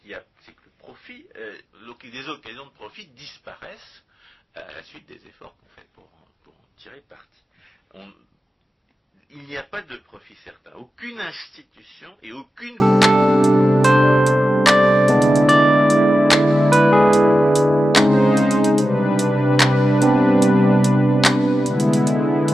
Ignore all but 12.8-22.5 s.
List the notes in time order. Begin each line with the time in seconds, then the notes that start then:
Already playing: C3 G3 B3 C4 D4 G4
12.82 A4
13.02 A4, clap, closed hi-hat
13.44 closed hi-hat
13.84 C5, closed hi-hat
14.27 closed hi-hat
14.67 D5, clap, closed hi-hat
15.08 D3 G#3 B3 D4 E4, closed hi-hat
15.22 closed hi-hat
15.36 closed hi-hat
15.49 D5, closed hi-hat
15.90 closed hi-hat
16.31 clap, closed hi-hat
16.72 B4, closed hi-hat
16.93 G#4
17.13 closed hi-hat
17.55 closed hi-hat
17.96 C#3 G#3 C4 C#4 D#4 C5, clap, closed hi-hat
18.37 closed hi-hat
18.51 closed hi-hat
18.64 closed hi-hat
18.78 C3 G3 D4 B4, closed hi-hat
19.19 closed hi-hat
19.60 clap, closed hi-hat
20.02 G3 B3 C4 D4, closed hi-hat
20.42 closed hi-hat
20.84 closed hi-hat
21.25 clap, closed hi-hat
21.66 D3 G#3 B3 E4, closed hi-hat
21.80 closed hi-hat
21.93 closed hi-hat
22.07 closed hi-hat
22.48 closed hi-hat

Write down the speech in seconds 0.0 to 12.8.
qu'il y a, que le profit, euh, des occasions de profit disparaissent à la suite des efforts qu'on fait pour en, tirer parti. il n'y a pas de profit certain. Aucune institution et aucune